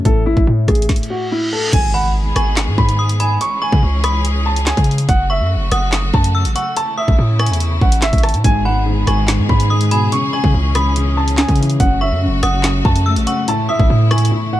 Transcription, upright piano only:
0.05 0.21 A4 medium
0.26 0.42 E4 medium
0.68 0.84 G#4 medium
1.10 1.26 F#4 medium
1.32 1.47 E4 medium
1.53 1.68 A4 medium
1.73 1.89 G#5 loud
1.94 2.10 F#5 medium
2.35 2.52 G#5 medium
2.78 3.17 B5 medium
3.20 3.36 G#5 medium
3.41 3.57 C#6 loud
3.62 3.78 G#5 medium
4.04 4.20 B5 medium
4.46 4.62 A5 medium
4.67 4.83 G#5 medium
5.09 5.25 F#5 loud
5.30 5.46 E5 medium
5.72 5.88 F#5 medium
6.14 6.53 A5 medium
6.55 6.71 F#5 medium
6.77 6.93 A5 loud
6.98 7.13 E5 medium
7.40 7.55 G#5 medium
7.82 7.97 F#5 medium
8.03 8.19 E5 medium
8.24 8.39 A5 medium
8.44 8.60 G#5 medium
8.65 8.81 F#5 medium
9.06 9.23 G#5 medium
9.49 9.89 B5 medium
9.91 10.07 G#5 medium
10.12 10.28 C#6 loud
10.33 10.49 G#5 medium
10.75 10.91 B5 medium
11.17 11.33 A5 medium
11.38 11.54 G#5 medium
11.80 11.96 F#5 medium
12.01 12.17 E5 medium
12.43 12.59 F#5 medium
12.85 13.24 A5 medium
13.27 13.43 F#5 medium
13.48 13.64 A5 medium
13.69 13.85 E5 medium
14.11 14.27 G#5 medium
14.53 14.59 F#5 medium

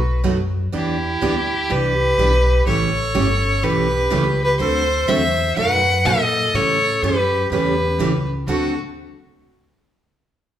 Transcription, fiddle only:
0.00 0.20 B4 medium
0.75 1.73 G4 medium
1.72 2.67 B4 loud
2.67 3.65 C#5 medium
3.64 4.44 B4 loud
4.44 4.59 B4 medium
4.60 5.10 C5 loud
5.09 5.56 E5 loud
5.56 6.08 F#5 loud
6.06 6.56 D#5 loud
6.55 7.04 C#5 loud
7.03 7.50 B4 medium
7.51 8.27 B4 medium
8.48 8.77 F#4 medium

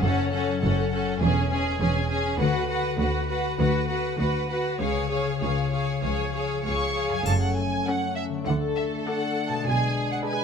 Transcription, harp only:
0.00 1.24 F#2 medium
0.00 0.91 C#4 soft
0.32 1.24 F#3 soft
0.62 1.24 A4 soft
0.92 2.09 C#4 soft
1.21 2.42 E2 medium
1.51 2.42 G#3 soft
1.80 2.42 G#4 soft
2.10 2.42 C#4 soft
2.40 3.58 D3 medium
2.70 3.88 B3 soft
3.00 4.18 F#4 soft
3.30 4.49 B4 soft
3.59 4.83 D3 soft
3.89 4.83 B3 soft
4.19 4.83 F#4 soft
4.50 4.83 B4 soft
4.80 7.28 C#3 soft
5.12 6.33 C#4 soft
5.43 6.64 F4 soft
5.74 6.94 G#4 soft
6.04 7.29 F3 soft
6.35 7.16 C#4 soft
6.65 7.29 F4 soft
6.96 7.28 G#4 soft
7.08 8.40 F#2 soft
7.13 9.62 F#3 soft
7.17 8.44 C#4 soft
7.22 8.41 A4 soft
8.29 9.60 D3 soft
8.33 9.63 A3 soft
8.38 9.57 D4 soft
8.42 9.67 A4 soft
9.49 10.44 B2 soft
9.53 10.44 G#3 soft
9.58 10.44 D4 soft
9.62 10.44 D5 soft

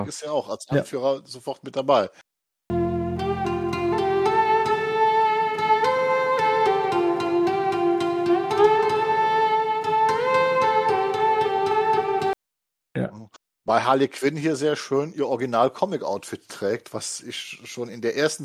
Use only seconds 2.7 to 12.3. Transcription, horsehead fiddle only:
2.70 3.18 F4 medium
3.19 3.46 G4 medium
3.45 3.71 F4 medium
3.72 3.94 F4 medium
3.93 4.00 A4 medium
3.98 4.27 G4 medium
4.26 4.66 A4 loud
4.67 5.56 A4 loud
5.57 5.87 A4 loud
5.85 6.40 C5 loud
6.39 6.68 A4 loud
6.66 6.92 G4 medium
6.94 7.18 F4 medium
7.19 7.48 F4 medium
7.47 7.75 G4 medium
7.74 7.99 F4 medium
8.00 8.30 F4 medium
8.29 8.52 G4 medium
8.53 8.89 A4 loud
8.93 9.81 A4 loud
9.85 10.11 A4 medium
10.10 10.65 C5 loud
10.64 10.91 A4 medium
10.90 11.16 G4 medium
11.17 11.46 A4 medium
11.45 11.73 G4 medium
11.71 11.99 A4 medium
11.97 12.22 G4 medium
12.23 12.33 G4 medium

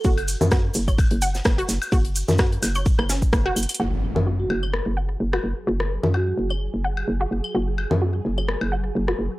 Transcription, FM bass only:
0.05 0.36 F#1 loud
0.41 0.71 F#2 loud
0.75 1.06 F#1 medium
1.11 1.41 F#1 medium
1.45 1.64 F#1 medium
1.69 1.78 F#1 medium
1.92 2.23 F#1 loud
2.28 2.58 F#2 loud
2.62 2.94 F#1 medium
2.99 3.29 F#1 medium
3.33 3.51 F#1 medium
3.56 3.66 F#1 medium
3.80 4.11 F#1 medium
4.16 4.46 F#2 medium
4.50 4.81 F#1 medium
4.86 5.16 F#1 medium
5.20 5.39 F#1 medium
5.44 5.53 F#1 medium
5.67 5.98 F#1 medium
6.03 6.33 F#2 loud
6.38 6.69 F#1 medium
6.74 7.04 F#1 medium
7.08 7.26 F#1 medium
7.31 7.41 F#1 medium
7.55 7.86 F#1 medium
7.91 8.21 F#2 loud
8.25 8.56 F#1 medium
8.61 8.91 F#1 medium
8.95 9.14 F#1 medium
9.19 9.29 F#1 medium

